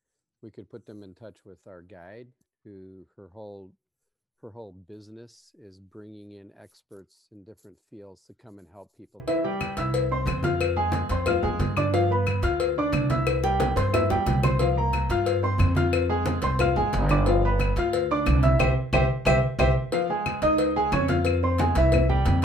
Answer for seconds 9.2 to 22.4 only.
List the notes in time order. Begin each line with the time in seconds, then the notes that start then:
9.27 E3 E4 E5, cowbell, high conga
9.44 G3 G4 G5, high conga
9.61 cowbell, high conga, claves
9.77 C2 E4 E5 E6, cowbell
9.94 cowbell, high conga
10.09 C4 C5 C6, high conga
10.26 F2, cowbell, high conga, claves
10.43 F4 F5 F6, cowbell, high conga
10.60 cowbell, high conga, claves
10.76 G#3 G#4 G#5, high conga
10.92 cowbell, high conga
11.09 F2 C4 C5 C6, cowbell, high conga
11.26 F4 F5 F6, cowbell, high conga, low conga, claves
11.43 F2 G#3 G#4 G#5, high conga, low conga
11.59 G2, cowbell, high conga
11.77 D4 D5 D6, cowbell, high conga, claves
11.93 F3 F4 F5, cowbell, high conga
12.10 B3 B4 B5, high conga
12.27 cowbell, high conga, claves
12.42 D2 F4 F5 F6, cowbell, high conga
12.60 cowbell, high conga
12.76 D4 D5 D6, high conga
12.92 C2, cowbell, high conga, claves
13.10 E4 E5 E6, cowbell, high conga
13.27 cowbell, high bongo, high conga, claves
13.43 G3 G4 G5, high bongo, high conga
13.60 cowbell, high bongo, high conga
13.76 G2 C4 C5 C6, cowbell, high bongo
13.93 E4 E5 E6, cowbell, low bongo, high conga, low conga, claves
14.10 C#2 G3 G4 G5, low bongo, high conga, low conga
14.26 C2, cowbell, low bongo, high conga
14.43 C4 C5 C6, cowbell, low bongo, high conga, claves
14.59 F3 F4 F5, cowbell, high conga
14.77 A#3 A#4 A#5, high conga
14.93 cowbell, high conga, claves
15.09 G2 F4 F5 F6, cowbell, high conga
15.26 cowbell, high conga
15.43 C4 C5 C6, high conga
15.58 F2, cowbell, high conga, claves
15.75 F4 F5 F6, cowbell, high conga
15.93 cowbell, high conga, claves
16.09 G#3 G#4 G#5, high conga
16.26 cowbell, high conga
16.42 C2 C4 C5 C6, cowbell, high conga
16.59 F4 F5 F6, cowbell, high conga, low conga, claves
16.76 G#1 G#3 G#4 G#5, high conga, low conga
16.93 G1, cowbell, high conga
17.09 D4 D5 D6, cowbell, high conga, claves
17.26 F3 F4 F5, cowbell, high conga
17.43 B3 B4 B5, high conga
17.59 cowbell, high conga, claves
17.76 D2 F4 F5 F6, cowbell, high conga
17.93 cowbell, high conga
18.10 D4 D5 D6, high conga
18.26 C2, cowbell, high conga, claves
18.43 E4 E5 E6, cowbell, high conga
18.59 C2 G4 C5 E5, cowbell, high conga, claves
18.93 C2 G4 C5 E5, cowbell, high conga, claves
19.25 C2 G4 C5 E5, cowbell, high conga, claves
19.59 C2 G4 C5 E5, cowbell, high conga, claves
19.92 F3 F4 F5, cowbell, high conga
20.10 G#3 G#4 G#5, high conga
20.26 cowbell, high conga, claves
20.42 C#2 D#4 D#5 D#6, cowbell, high conga
20.58 cowbell, high conga
20.76 G#3 G#4 G#5, high conga
20.92 F2 C#4 C#5 C#6, cowbell, high conga, claves
21.08 F4 F5 F6, cowbell, high conga
21.25 cowbell, high conga, claves
21.43 C4 C5 C6, high conga
21.58 G#3 G#4 G#5, cowbell, high conga
21.75 C2 E3 E4 E5, cowbell, high conga
21.92 cowbell, high conga, low conga, claves
22.09 G3 G4 G5, high conga, low conga
22.25 F2, cowbell, high conga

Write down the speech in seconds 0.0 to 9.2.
we could put them in touch with our guide, who her whole her whole business is bringing in experts in different fields to come and help people